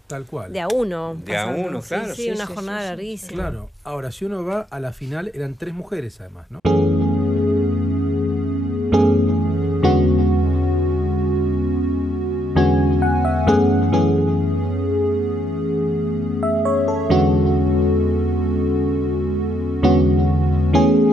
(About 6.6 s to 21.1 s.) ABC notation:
X:1
M:4/4
L:1/16
Q:1/4=66
K:F#m
V:1 name="FM electric piano"
z16 | z8 z2 g2 f e f2 | z8 z3 e c A2 z | z16 |]
V:2 name="FM electric piano"
[F,,E,A,B,CG]6 z4 [F,,E,A,B,CG]4 [E,,D,G,B,CF]2- | [E,,D,G,B,CF]4 z6 [E,,D,G,B,CF]4 [F,,E,A,B,CG]2 | [F,,E,A,B,CG]6 z8 [E,,D,G,B,CF]2- | [E,,D,G,B,CF]4 z6 [E,,D,G,B,CF]4 [E,A,B,CG]2 |]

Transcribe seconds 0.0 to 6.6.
Tal cual. De a uno. De a uno, Sí, claro, Sí, sí, una sí, jornada sí, sí, larguísima. Claro. Ahora, si uno va a la final, eran tres mujeres además, ¿no?